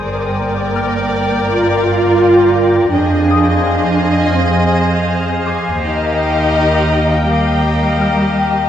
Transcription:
0.03 G1 A#4 D5 G5
0.39 A#3
0.75 F6
1.49 F4
2.93 F2 D4 G#4 C5 D#5 F5 G#5
3.30 D#6
4.38 C4
5.46 D6
5.83 D#2 D#4 G4 A#4 D#5 G5 D6
6.57 A#5
7.28 G3 G4 D#5
8.01 F6

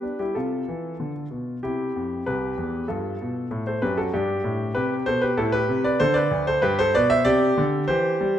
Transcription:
Already playing: G4 B4
0.03 D4
0.19 G3 E4 G4
0.35 C3 F4 A4
0.68 E3
1.00 D3
1.31 B2
1.63 C3 E4 G4
1.96 F2
2.26 C2 G4 B4
2.57 E2
2.88 G2 F4 A4
3.21 B2
3.51 A2
3.67 A4 C5
3.82 F#2 G4 B4
3.97 F#4 A4
4.14 G2 D4 G4
4.44 A2
4.75 C3 G4 B4
5.06 B2 A4 C5
5.22 G4 B4
5.38 A2 E4 A4
5.52 G4 B4
5.69 C3
5.84 B4 D5
6.00 D3 A4 C5
6.14 B4 D5
6.31 D2
6.47 A4 C5
6.62 G2 G4 B4
6.79 A4 C5
6.95 B2 B4 D5
7.10 C5 E5
7.25 C3 G4 D5
7.58 D3
7.88 E3 G4 C5
8.21 G3

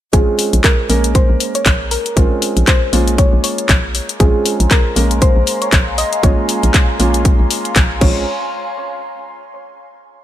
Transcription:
0.13 A#1 G#3 C4 C#4 F4 G#4, kick, closed hi-hat
0.39 open hi-hat
0.53 A#1, closed hi-hat
0.64 A#4, kick, clap, closed hi-hat
0.89 A#1 G#3 A#3 C#4 A#4, open hi-hat
1.04 closed hi-hat
1.15 C5, kick, closed hi-hat
1.30 A#1
1.40 open hi-hat
1.55 C#5, closed hi-hat
1.66 A#1, kick, clap, closed hi-hat
1.91 A#4, open hi-hat
2.06 closed hi-hat
2.16 A#1 G#3 C4 C#4 F4, kick, closed hi-hat
2.42 open hi-hat
2.57 A#1, closed hi-hat
2.67 C5, kick, clap, closed hi-hat
2.92 A#1 G#3 A#3 C#4 F4, open hi-hat
3.08 closed hi-hat
3.18 C#5, kick, closed hi-hat
3.33 A#1
3.44 C#5, open hi-hat
3.58 closed hi-hat
3.69 A#1, kick, clap, closed hi-hat
3.95 open hi-hat
4.09 closed hi-hat
4.20 A#1 G#3 C4 C#4 F4 G#4 F5 G#5 A#5 C6, kick, closed hi-hat
4.46 open hi-hat
4.60 A#1, closed hi-hat
4.71 A#4, kick, clap, closed hi-hat
4.96 A#1 G#3 A#3 C#4 A#4, open hi-hat
5.11 closed hi-hat
5.22 C5, kick, closed hi-hat
5.36 A#1
5.47 open hi-hat
5.62 C#5, closed hi-hat
5.73 A#1, kick, clap, closed hi-hat
5.98 D#5, open hi-hat
6.13 closed hi-hat
6.23 A#1 G#3 A#3 C#4 F4 C#5, kick, closed hi-hat
6.49 open hi-hat
6.63 A#1, closed hi-hat
6.74 kick, clap, closed hi-hat
6.99 A#1 G#3 A#3 C#4 F4, open hi-hat
7.14 closed hi-hat
7.25 kick, closed hi-hat
7.40 A#1
7.51 open hi-hat
7.65 closed hi-hat
7.76 A#1, kick, clap, closed hi-hat
8.01 A#1 G#3 C4 C#4 F4 C#5 F5 G#5 A#5 C6, kick, crash

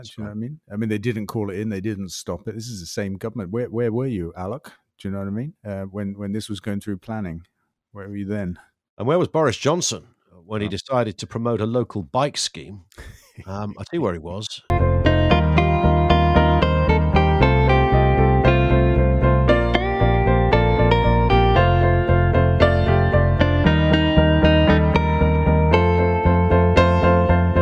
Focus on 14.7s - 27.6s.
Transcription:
Already playing: A3 F4 G4 C5 D#5
14.79 F1 A3 F4 C5
15.04 F1 A3 D#4 F4 C5
15.30 D#2 D#3 G3 D#4 F4 A#4
15.55 G3 D#4 F4 G4
15.83 D#2 G3 D#4 A#4
16.09 D#2 G3 D#4 F4 A#4
16.35 D#2 G3 D#4 A#4
16.61 D#2 G3 D#4 A#4 C5
16.87 D#2 G3 D#4 A4 A#4
17.13 D#2 G3 D#4 G4 C5
17.39 C2 C3 A3 F4 A4 C5
17.66 A3 F4 G4 C5
17.92 C2 A3 F4 D#5
18.17 C2 A3 F4 A4
18.44 C2 A3 F4 C5
18.48 F4
18.70 C2 A3 F4 C5
18.96 C2 A3 F4 C5
19.21 C2 A3 F4 C5
19.48 A#1 A#2 A#3 F4 D5
19.74 A#3 F4 G4 D5
20.00 A#1 A#3 F4 D5
20.26 A#1 A#3 F4 C5
20.52 A#1 A#3 F4 A4 D5
20.78 A#1 A#3 F4 D5
20.91 A#4
21.03 A#1 A#3 F4 D5
21.30 A#1 A#3 F4 G4
21.55 F1 A3 F4 C5
21.81 A3 F4 C5
22.07 F1 A3 F4 C5
22.33 F1 A3 F4 C5
22.60 F1 A3 F4 D5
22.86 F1 A3 F4 G4
23.12 F1 A3 F4 D5
23.38 F1 A3 D4 F4 C5
23.64 D#2 D#3 G3 D#4 A#4
23.90 G3 D#4 A#4
24.16 D#2 G3 D#4 A#4
24.42 D#2 G3 D#4 A#4
24.67 D#2 G3 D#4 A4
24.94 D#2 G3 D#4 A#4
25.20 D#2 G3 D#4 A#4
25.46 D#2 G3 D#4 A#4
25.71 F2 A3 F4 A4 C5
25.98 A3 F4 C5
26.24 F2 A3 F4 C5
26.50 F2 A3 F4 C5
26.76 F2 A3 F4 C5
27.02 F2 A3 F4 C5 F5
27.29 F2 A3 F4 C5 A5
27.55 F2 A3 F4 C5

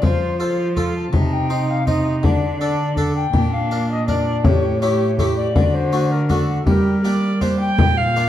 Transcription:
0.02 F3 F4 C5, frame drum
0.40 F4 A4 C5
0.76 F4 A4, frame drum
0.96 A5
1.13 C3 D#4, frame drum
1.32 G5
1.50 D#4 C5
1.69 F5
1.86 D#4 C5 D#5, frame drum
2.23 D3 D4 D5, frame drum
2.61 D4 A4 D5
2.97 D4 A4, frame drum
3.15 G5
3.34 A#2 D4, frame drum
3.52 F5
3.71 D4 A#4
3.89 D#5
4.07 D4 A#4 D5, frame drum
4.44 A2 G4 C#5, frame drum
4.81 A3 E4 G4 C#5
5.18 A3 E4 G4 A4, frame drum
5.36 D5
5.55 D3 F#4, frame drum
5.73 C5
5.93 A3 D4 F#4
6.11 A#4
6.29 A3 D4 F#4 A4, frame drum
6.66 G3 G4 A#4, frame drum
7.05 A#3 D4 G4 D5
7.41 A#3 D4 G4 C5, frame drum
7.60 G5
7.78 A#2, frame drum
7.97 F5
8.16 A#3 D4 F4

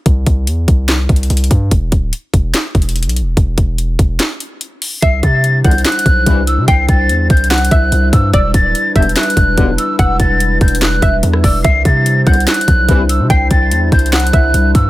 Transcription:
0.06 C2, kick, closed hi-hat
0.26 C2, kick, closed hi-hat
0.47 E2, closed hi-hat
0.68 C2, kick, closed hi-hat
0.88 snare, clap, closed hi-hat
1.09 C2, kick, closed hi-hat
1.16 closed hi-hat
1.23 closed hi-hat
1.30 C2, closed hi-hat
1.37 closed hi-hat
1.44 closed hi-hat
1.51 G2, kick, closed hi-hat
1.71 E1, kick, closed hi-hat
1.92 D1, kick, closed hi-hat
2.13 closed hi-hat
2.34 E1, kick, closed hi-hat
2.54 snare, clap, closed hi-hat
2.75 E1, kick, closed hi-hat
2.82 closed hi-hat
2.89 closed hi-hat
2.96 closed hi-hat
3.03 B1, closed hi-hat
3.09 closed hi-hat
3.16 closed hi-hat
3.21 E1
3.37 E1, kick, closed hi-hat
3.58 E1, kick, closed hi-hat
3.78 closed hi-hat
3.99 E1, kick, closed hi-hat
4.20 snare, clap, closed hi-hat
4.40 closed hi-hat
4.61 closed hi-hat
4.82 open hi-hat
5.02 C2 G3 D4 E4 C5 E5 C7, kick, closed hi-hat
5.23 C3 A6, kick, closed hi-hat
5.44 closed hi-hat
5.64 G1 C2 E2 D3 F#5 G6, kick, closed hi-hat
5.71 closed hi-hat
5.78 closed hi-hat
5.85 F#6, snare, clap, closed hi-hat
5.92 closed hi-hat
5.99 closed hi-hat
6.06 B1, kick, closed hi-hat
6.26 C2 G2 E3, kick, closed hi-hat
6.47 E6, closed hi-hat
6.58 C3
6.68 C2 G5 C7, kick, closed hi-hat
6.89 C2 A6, kick, closed hi-hat
7.09 E2, closed hi-hat
7.30 C2 G6, kick, closed hi-hat
7.37 closed hi-hat
7.44 closed hi-hat
7.50 F#5 F#6, snare, clap, closed hi-hat
7.58 closed hi-hat
7.65 closed hi-hat
7.71 C2 E5, kick, closed hi-hat
7.92 C2, closed hi-hat
8.13 G2 E6, kick, closed hi-hat
8.33 E1 D4 E4 B4 D5 E6, kick, closed hi-hat
8.54 D1 A6, kick, closed hi-hat
8.75 closed hi-hat
8.96 E1 B1 G2 D3 E5 G6, kick, closed hi-hat
9.02 closed hi-hat
9.09 closed hi-hat
9.16 F#6, snare, clap, closed hi-hat
9.23 closed hi-hat
9.30 closed hi-hat
9.37 E1, kick, closed hi-hat
9.58 E1 B1 G2 D3, kick, closed hi-hat
9.78 E6, closed hi-hat
9.99 E1 F#5 E6, kick, closed hi-hat
10.20 E1 A6, kick, closed hi-hat
10.40 closed hi-hat
10.61 E1 G6, kick, closed hi-hat
10.68 closed hi-hat
10.75 closed hi-hat
10.81 F#6, snare, clap, closed hi-hat
11.02 E1 E5, kick, closed hi-hat
11.23 E2, closed hi-hat
11.33 cross-stick
11.43 E1 D5 E6, kick, open hi-hat
11.64 C2 D4 C5 E5 C7, kick, closed hi-hat
11.85 C3 A6, kick, closed hi-hat
12.06 closed hi-hat
12.26 G1 C2 E2 D3 F#5 G6, kick, closed hi-hat
12.34 closed hi-hat
12.40 closed hi-hat
12.47 F#6, snare, clap, closed hi-hat
12.54 closed hi-hat
12.61 closed hi-hat
12.68 B1, kick, closed hi-hat
12.89 C2 G2 E3, kick, closed hi-hat
13.09 E6, closed hi-hat
13.20 C3
13.30 C2 G5 C7, kick, closed hi-hat
13.51 C2 A6, kick, closed hi-hat
13.71 E2, closed hi-hat
13.92 C2 G6, kick, closed hi-hat
13.99 closed hi-hat
14.06 closed hi-hat
14.12 F#5 F#6, snare, clap, closed hi-hat
14.20 closed hi-hat
14.27 closed hi-hat
14.33 C2 E5, kick, closed hi-hat
14.54 C2, closed hi-hat
14.74 G2 E6, kick, closed hi-hat

